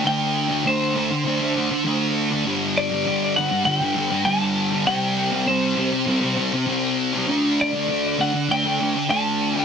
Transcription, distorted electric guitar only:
X:1
M:4/4
L:1/16
Q:1/4=99
K:Dmix
V:1 name="Distorted electric guitar" clef=bass
[D,A,D]3 [A,D] [D,A,D]2 [D,A,D]2 [D,A,D] [A,D] [D,A,D]2 [D,A,D]3 [A,D] | [G,,D,G,]3 [D,G,] [G,,D,G,]2 [G,,D,G,]2 [G,,D,G,] [D,G,] [G,,D,G,]2 [G,,D,G,]3 [D,G,] | [C,G,C]3 [G,C] [C,G,C]2 [C,G,C]2 [C,G,C] [G,C] [C,G,C]2 [C,G,C]3 [G,C] | [D,A,D]3 [A,D] [D,A,D]2 [D,A,D]2 [D,A,D] [A,D] [D,A,D]2 [D,A,D]3 [A,D] |]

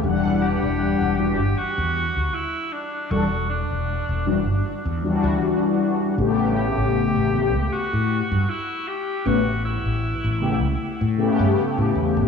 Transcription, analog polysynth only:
X:1
M:4/4
L:1/16
Q:"Swing 16ths" 1/4=78
K:Edor
V:1 name="Analog polysynth"
[E,G,Df]6 [E,G,DF] z8 z | [E,G,DA]2 z4 [E,G,DF]2 z2 [E,G,DF]6 | [C,A,B,G]6 [C,A,B,G] z8 z | [C,A,B,B]2 z4 [C,A,B,G]2 z2 [C,A,B,G]6 |]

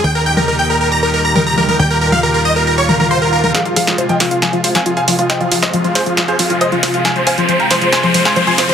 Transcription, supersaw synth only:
X:1
M:4/4
L:1/16
Q:1/4=137
K:Fm
V:1 name="Supersaw synth"
g B g B B g B B b B B b B b B B | g B B f B B e B B d B B c B B B | [Af] F [Af] F F [eg] F F [fa] F F [fa] F [fa] F F | [eg] F F [ce] F F [Ac] F F [Ac] F F [ce] F F F |
[fa] c [fa] c c [gb] c c [ac'] c c [ac'] c [ac'] c c |]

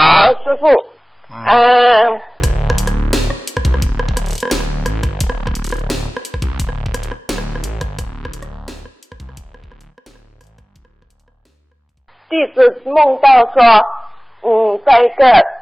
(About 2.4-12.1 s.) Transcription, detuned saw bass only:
X:1
M:4/4
L:1/8
Q:1/4=173
K:Cmix
V:1 name="Detuned saw bass" clef=bass
D,,,3 D,,,2 z2 C,, | D,,,3 z D,,,2 A,,, G,,, | D,,,3 D,,,2 z2 C,, | D,,,3 z D,,,2 A,,, G,,, |
D,,,3 D,,,2 z2 C,, | D,,,3 z D,,,2 A,,, G,,, | D,,,3 D,,, D,,3 C,, |]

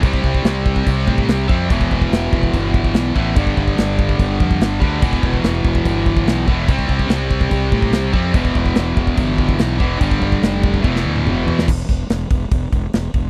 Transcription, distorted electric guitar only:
X:1
M:4/4
L:1/8
Q:1/4=144
K:Ephr
V:1 name="Distorted electric guitar" clef=bass
[C,G,C]6- [C,G,C] [C,G,C] | [E,,B,,E,]6- [E,,B,,E,] [E,,B,,E,] | [G,,D,G,]6- [G,,D,G,] [G,,D,G,] | [E,,B,,E,]6- [E,,B,,E,] [E,,B,,E,] |
[C,G,C]6- [C,G,C] [C,G,C] | [E,,B,,E,]6- [E,,B,,E,] [E,,B,,E,] | [G,,D,G,]4 [E,,B,,E,]4 | z8 |]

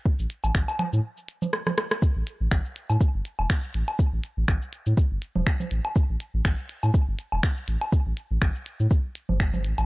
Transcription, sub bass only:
X:1
M:4/4
L:1/16
Q:"Swing 16ths" 1/4=122
K:C
V:1 name="Sub bass" clef=bass
z A,,, z A,,, A,,, z2 A,, z8 | z A,,, z A,,, A,,, z2 A,, z G,,, z E,,, z2 A,,, z | z A,,, z A,,, A,,, z2 A,, z G,,, z E,,, z2 A,,, z | z A,,, z A,,, A,,, z2 A,, z G,,, z E,,, z2 A,,, z |
z A,,, z A,,, A,,, z2 A,, z3 G,,,3 A,,, A,,, |]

